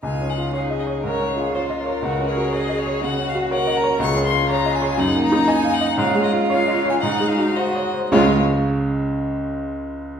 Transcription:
X:1
M:4/4
L:1/16
Q:1/4=120
K:Db
V:1 name="Violin"
a2 g2 f2 e2 d4 c2 B2- | B2 d2 e2 d2 g2 f2 g2 b2 | d'2 c'2 b2 a2 g2 b2 a2 g2 | f2 e2 f3 a g2 f2 e4 |
d2 z12 z2 |]
V:2 name="Cello"
F4 A4 B2 A2 F4 | G2 B2 A4 G4 B4 | A8 E8 | F8 E4 G2 z2 |
A,2 z12 z2 |]
V:3 name="Grand piano"
(3D,,2 D2 F2 (3d2 e2 d2 (3A,,2 D2 F2 (3d2 e2 d2 | (3D,,2 D2 G2 (3d2 e2 d2 (3D,2 D2 G2 (3d2 e2 d2 | (3D,,2 D2 F2 (3d2 e2 d2 (3G,,2 B,2 E2 (3e2 f2 e2 | (3A,,2 A,2 F2 (3d2 e2 d2 (3A,,2 A,2 G2 (3c2 d2 c2 |
[D,,D,A,Fdf]2 z12 z2 |]
V:4 name="Violin"
E8 D4 F4 | G2 A6 G8 | F8 E8 | D4 D4 E4 G2 z2 |
F2 z12 z2 |]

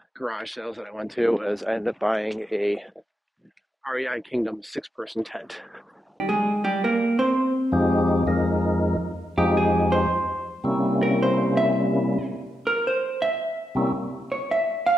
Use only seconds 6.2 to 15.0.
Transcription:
X:1
M:4/4
L:1/8
Q:"Swing" 1/4=109
K:Fm
V:1 name="Hollow-body jazz guitar"
[A,A] [G,G] [B,B] [Cc]4- [Cc] | z3 G A c3 | z B c =e3 z B | c =e3 z d e f |]
V:2 name="Tonewheel organ" clef=bass
z4 z [F,,F,A,EG]2 [F,,F,A,EB]- | [F,,F,A,EB]2 z [F,,F,A,EG]3 z2 | [C,G,B,D=E]4- [C,G,B,DE] z3 | z3 [C,G,B,D=E] z4 |]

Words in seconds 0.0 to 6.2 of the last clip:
garage sales that I went to was I ended up buying a REI Kingdom six person tent.